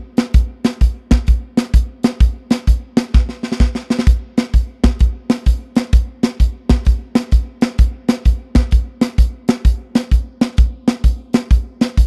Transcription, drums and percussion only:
0.17 snare loud
0.17 closed hi-hat medium
0.34 kick loud
0.34 closed hi-hat medium
0.64 snare medium
0.64 closed hi-hat medium
0.81 kick medium
0.81 closed hi-hat medium
1.11 kick medium
1.11 snare loud
1.11 closed hi-hat medium
1.27 kick medium
1.27 closed hi-hat medium
1.57 snare loud
1.57 closed hi-hat medium
1.74 kick medium
1.74 closed hi-hat medium
2.03 snare loud
2.03 closed hi-hat medium
2.20 kick medium
2.20 closed hi-hat medium
2.51 snare medium
2.51 closed hi-hat medium
2.67 kick medium
2.67 closed hi-hat medium
2.97 snare loud
2.97 closed hi-hat medium
3.14 kick loud
3.14 snare medium
3.29 snare soft
3.43 snare medium
3.52 snare medium
3.60 kick medium
3.60 snare medium
3.75 snare medium
3.90 snare medium
3.99 snare medium
4.07 kick loud
4.07 closed hi-hat medium
4.38 snare medium
4.38 closed hi-hat medium
4.54 kick medium
4.54 closed hi-hat medium
4.84 kick loud
4.84 snare loud
4.84 closed hi-hat medium
4.99 kick loud
4.99 closed hi-hat medium
5.30 snare loud
5.30 closed hi-hat medium
5.46 kick medium
5.46 closed hi-hat medium
5.76 snare loud
5.76 closed hi-hat medium
5.93 kick medium
5.93 closed hi-hat medium
6.23 snare medium
6.23 closed hi-hat medium
6.40 kick medium
6.40 closed hi-hat medium
6.69 kick loud
6.69 snare loud
6.69 closed hi-hat medium
6.85 kick loud
6.85 closed hi-hat medium
7.15 snare loud
7.15 closed hi-hat medium
7.32 kick medium
7.32 closed hi-hat medium
7.61 snare loud
7.61 closed hi-hat medium
7.78 kick loud
7.78 closed hi-hat medium
8.08 snare loud
8.08 closed hi-hat medium
8.25 kick medium
8.25 closed hi-hat medium
8.55 kick loud
8.55 snare loud
8.55 closed hi-hat medium
8.71 kick loud
8.71 closed hi-hat medium
9.01 snare loud
9.01 closed hi-hat medium
9.18 kick medium
9.18 closed hi-hat medium
9.48 snare loud
9.48 closed hi-hat medium
9.65 kick medium
9.65 closed hi-hat medium
9.95 snare loud
9.95 closed hi-hat medium
10.11 kick medium
10.11 closed hi-hat medium
10.41 snare loud
10.41 closed hi-hat medium
10.57 kick loud
10.57 closed hi-hat medium
10.88 snare loud
10.88 closed hi-hat medium
11.04 kick medium
11.04 closed hi-hat medium
11.33 snare loud
11.33 closed hi-hat medium
11.51 kick medium
11.51 closed hi-hat medium
11.81 snare medium
11.81 closed hi-hat medium
11.97 kick medium
11.97 closed hi-hat medium

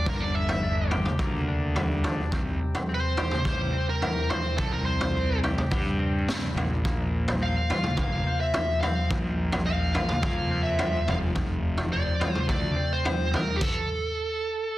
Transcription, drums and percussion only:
0.06 kick loud
0.06 floor tom medium
0.49 floor tom medium
0.91 floor tom medium
1.06 mid tom medium
1.19 kick loud
1.19 floor tom medium
1.76 floor tom medium
2.04 floor tom medium
2.32 kick medium
2.32 floor tom medium
2.75 floor tom medium
3.17 floor tom medium
3.31 mid tom medium
3.45 kick medium
3.45 floor tom medium
4.02 floor tom medium
4.30 floor tom medium
4.58 kick medium
4.58 floor tom medium
5.01 floor tom medium
5.44 floor tom medium
5.58 mid tom medium
5.71 kick loud
5.71 floor tom medium
6.28 snare medium
6.28 floor tom medium
6.28 mid tom medium
6.57 floor tom medium
6.85 kick loud
6.85 floor tom medium
7.28 floor tom medium
7.70 floor tom medium
7.84 mid tom medium
7.97 kick loud
7.97 floor tom medium
8.54 floor tom medium
8.83 floor tom medium
9.11 kick loud
9.11 floor tom medium
9.52 floor tom medium
9.95 floor tom medium
10.09 mid tom medium
10.23 kick loud
10.23 floor tom medium
10.79 floor tom medium
11.08 floor tom medium
11.36 kick medium
11.36 floor tom medium
11.78 floor tom medium
12.21 floor tom medium
12.35 mid tom medium
12.49 kick loud
12.49 floor tom medium
13.05 floor tom medium
13.34 floor tom medium
13.61 kick medium
13.61 crash medium

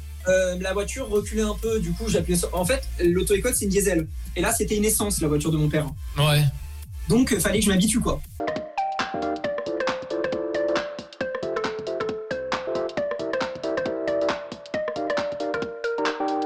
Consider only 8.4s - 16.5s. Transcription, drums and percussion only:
8.48 cross-stick medium
8.48 closed hi-hat medium
8.56 kick loud
8.56 closed hi-hat medium
8.78 open hi-hat loud
8.92 closed hi-hat soft
9.00 kick loud
9.00 clap loud
9.22 kick medium
9.22 open hi-hat loud
9.36 closed hi-hat medium
9.44 kick loud
9.44 closed hi-hat medium
9.58 cross-stick medium
9.66 open hi-hat loud
9.80 cross-stick medium
9.80 closed hi-hat medium
9.88 kick loud
9.88 clap loud
10.02 closed hi-hat soft
10.10 open hi-hat loud
10.24 cross-stick medium
10.24 closed hi-hat medium
10.32 kick loud
10.32 closed hi-hat medium
10.54 open hi-hat loud
10.68 open hi-hat medium
10.77 kick loud
10.77 clap loud
10.99 kick medium
10.99 open hi-hat loud
11.13 closed hi-hat medium
11.21 kick loud
11.21 closed hi-hat medium
11.35 cross-stick medium
11.43 open hi-hat loud
11.57 cross-stick medium
11.57 closed hi-hat medium
11.65 kick loud
11.65 clap loud
11.79 closed hi-hat soft
11.87 open hi-hat loud
12.01 cross-stick medium
12.01 closed hi-hat medium
12.09 kick loud
12.09 closed hi-hat medium
12.31 open hi-hat loud
12.53 kick loud
12.53 clap loud
12.75 kick medium
12.75 open hi-hat loud
12.89 closed hi-hat medium
12.97 kick loud
12.97 closed hi-hat medium
13.11 cross-stick medium
13.19 open hi-hat loud
13.33 cross-stick medium
13.33 closed hi-hat medium
13.41 kick loud
13.41 clap loud
13.55 closed hi-hat soft
13.64 open hi-hat loud
13.77 cross-stick medium
13.77 closed hi-hat medium
13.86 kick loud
13.86 closed hi-hat medium
14.08 open hi-hat loud
14.21 open hi-hat medium
14.30 kick loud
14.30 clap loud
14.52 kick medium
14.52 open hi-hat loud
14.66 closed hi-hat medium
14.74 kick loud
14.74 closed hi-hat medium
14.88 cross-stick medium
14.96 open hi-hat loud
15.10 cross-stick medium
15.10 closed hi-hat medium
15.18 kick loud
15.18 clap loud
15.32 closed hi-hat soft
15.40 open hi-hat loud
15.54 cross-stick medium
15.54 closed hi-hat medium
15.62 kick loud
15.62 closed hi-hat medium
15.84 open hi-hat loud
15.98 closed hi-hat soft
16.06 clap loud
16.28 open hi-hat loud
16.42 closed hi-hat medium

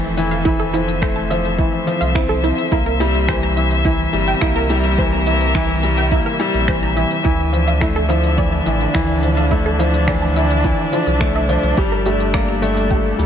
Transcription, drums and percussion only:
0.17 closed hi-hat medium
0.31 closed hi-hat soft
0.46 kick loud
0.46 closed hi-hat soft
0.74 closed hi-hat medium
0.88 closed hi-hat soft
1.02 finger snap medium
1.02 kick loud
1.02 closed hi-hat soft
1.31 closed hi-hat medium
1.45 closed hi-hat soft
1.59 kick loud
1.59 closed hi-hat soft
1.87 closed hi-hat medium
2.02 closed hi-hat soft
2.15 finger snap medium
2.15 kick loud
2.15 closed hi-hat soft
2.44 closed hi-hat medium
2.58 closed hi-hat soft
2.72 kick medium
2.72 closed hi-hat soft
3.01 closed hi-hat medium
3.14 closed hi-hat soft
3.28 finger snap medium
3.28 kick loud
3.28 closed hi-hat soft
3.57 closed hi-hat medium
3.71 closed hi-hat soft
3.85 kick loud
3.85 closed hi-hat soft
4.13 closed hi-hat medium
4.27 closed hi-hat soft
4.42 finger snap medium
4.42 kick loud
4.42 closed hi-hat soft
4.70 closed hi-hat medium
4.84 closed hi-hat soft
4.98 kick loud
4.98 closed hi-hat soft
5.26 closed hi-hat medium
5.41 closed hi-hat soft
5.55 finger snap medium
5.55 kick loud
5.55 closed hi-hat soft
5.83 closed hi-hat medium
5.97 closed hi-hat soft
6.11 kick medium
6.11 closed hi-hat soft
6.40 closed hi-hat medium
6.54 closed hi-hat soft
6.68 finger snap medium
6.68 kick loud
6.68 closed hi-hat soft
6.97 closed hi-hat medium
7.11 closed hi-hat soft
7.25 kick loud
7.25 closed hi-hat soft
7.54 closed hi-hat medium
7.67 closed hi-hat soft
7.81 finger snap medium
7.81 kick loud
7.81 closed hi-hat soft
8.10 closed hi-hat medium
8.24 closed hi-hat soft
8.38 kick medium
8.38 closed hi-hat soft
8.66 closed hi-hat medium
8.80 closed hi-hat soft
8.95 finger snap medium
8.95 kick medium
8.95 closed hi-hat soft
9.23 closed hi-hat medium
9.37 closed hi-hat soft
9.51 kick medium
9.51 closed hi-hat soft
9.80 closed hi-hat medium
9.94 closed hi-hat soft
10.08 finger snap medium
10.08 kick loud
10.08 closed hi-hat soft
10.36 closed hi-hat medium
10.50 closed hi-hat soft
10.64 kick medium
10.64 closed hi-hat soft
10.93 closed hi-hat medium
11.07 closed hi-hat soft
11.21 finger snap medium
11.21 kick medium
11.21 closed hi-hat soft
11.49 closed hi-hat medium
11.63 closed hi-hat soft
11.77 kick loud
11.77 closed hi-hat soft
12.06 closed hi-hat medium
12.20 closed hi-hat soft
12.34 finger snap medium
12.34 kick loud
12.34 closed hi-hat soft
12.63 closed hi-hat medium
12.77 closed hi-hat soft
12.91 kick medium
12.91 closed hi-hat soft
13.19 closed hi-hat medium

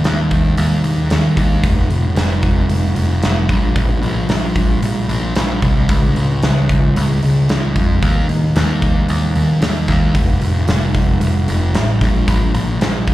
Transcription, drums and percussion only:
0.04 snare loud
0.04 open hi-hat medium
0.31 kick medium
0.31 open hi-hat soft
0.57 open hi-hat medium
0.84 open hi-hat soft
1.10 snare loud
1.10 open hi-hat medium
1.37 kick medium
1.37 open hi-hat soft
1.64 kick medium
1.64 open hi-hat medium
1.90 open hi-hat soft
2.16 snare loud
2.16 open hi-hat medium
2.43 kick medium
2.43 open hi-hat soft
2.69 open hi-hat medium
2.96 open hi-hat soft
3.23 snare loud
3.23 open hi-hat medium
3.49 kick medium
3.49 open hi-hat soft
3.76 kick medium
3.76 open hi-hat medium
4.03 open hi-hat soft
4.29 snare medium
4.29 open hi-hat medium
4.56 kick medium
4.56 open hi-hat soft
4.82 open hi-hat medium
5.09 open hi-hat soft
5.36 snare loud
5.36 open hi-hat medium
5.62 kick medium
5.62 open hi-hat soft
5.89 kick medium
5.89 open hi-hat medium
6.16 open hi-hat soft
6.43 snare loud
6.43 open hi-hat medium
6.69 kick medium
6.69 open hi-hat soft
6.96 open hi-hat medium
7.23 open hi-hat soft
7.49 snare loud
7.49 open hi-hat medium
7.76 kick medium
7.76 open hi-hat soft
8.02 kick medium
8.02 open hi-hat medium
8.29 open hi-hat soft
8.56 snare loud
8.56 open hi-hat medium
8.82 kick medium
8.82 open hi-hat soft
9.09 open hi-hat medium
9.36 open hi-hat soft
9.62 snare loud
9.62 open hi-hat medium
9.88 kick medium
9.88 snare soft
9.88 open hi-hat soft
10.15 kick medium
10.15 open hi-hat medium
10.42 open hi-hat medium
10.68 snare loud
10.68 open hi-hat medium
10.95 kick medium
10.95 open hi-hat soft
11.21 open hi-hat medium
11.48 open hi-hat medium
11.75 snare loud
11.75 open hi-hat medium
12.01 kick medium
12.01 snare soft
12.01 open hi-hat soft
12.28 kick loud
12.28 open hi-hat medium
12.55 open hi-hat soft
12.81 snare loud
12.81 open hi-hat medium
13.08 kick medium
13.08 open hi-hat soft

